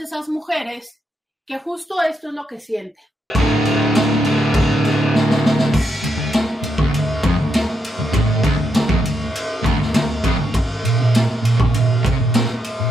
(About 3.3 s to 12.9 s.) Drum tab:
CC |x-x-x-x-x-x-----|x---------------|----------------|----------------|
RD |----------------|--x-x-x-x-x-x-x-|x-x-x-x-x-x-x-x-|x-x-x-x-x-x-x-x-|
SD |----o-----o-oooo|----o-------o---|----o------oo---|----o-------o---|
BD |o-------o-------|o------o--o-----|o-o--o----o---o-|o------o--o-----|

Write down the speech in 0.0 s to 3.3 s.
esas mujeres que justo esto es lo que sienten.